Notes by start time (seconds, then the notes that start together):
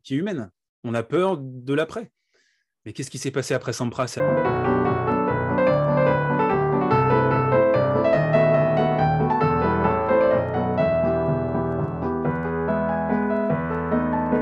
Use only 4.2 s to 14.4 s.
Already playing: C5
4.28 E3 B3 E4
4.37 B4
4.45 B0 B1 F#4
4.64 F#3 B3 D4 G4
4.85 B0 B1 F#4
5.07 F#3 B3 D4 A4
5.28 B0 B1 B4
5.49 F#3 B3 D4
5.58 C5
5.67 D1 D2 D5
5.87 F#3 B3 D4
5.97 C5
6.06 D1 D2 B4
6.29 F#3 B3 D4
6.39 A4
6.49 D1 D2 G4
6.72 F#3 B3 D4
6.81 F#4
6.91 C1 C2 A4
7.10 A3 C4 E4 B4
7.31 C1 C2 A4
7.52 A3 C4 E4 C5
7.74 C1 C2 D5
7.94 A3 C4 E4
8.04 E5
8.13 D#1 D#2 D#5
8.33 A3 B3 F#4 E5
8.54 D#1 D#2 D#5
8.77 A3 B3 F#4 F#5
8.99 D#1 D#2 G5
9.19 A3 B3 F#4
9.30 A5
9.41 E1 E2 A4
9.62 G3 B3 E4 B4
9.84 A1 A2 A4
10.09 A3 C4 E4 C5
10.21 D5
10.31 B0 B1 D#5
10.54 F#3 B3 A4 F#5
10.78 E1 E2 E5
11.03 E3 B3 G4
11.28 E1 E2
11.54 E3 B3 G4
11.78 E1 E2
12.02 E3 B3 G4
12.25 E2 B4
12.45 G#4
12.68 G#3 B3 E5
12.89 G#5
13.09 G#3 B3 B4
13.30 E5
13.49 E2 B4
13.70 A4
13.91 A3 B3 D#4 D#5
14.13 A5
14.32 A3 B3 D#4 B4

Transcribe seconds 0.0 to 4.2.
qui est humaine. On a peur de l'après. Mais qu'est-ce qui s'est passé après Sampras et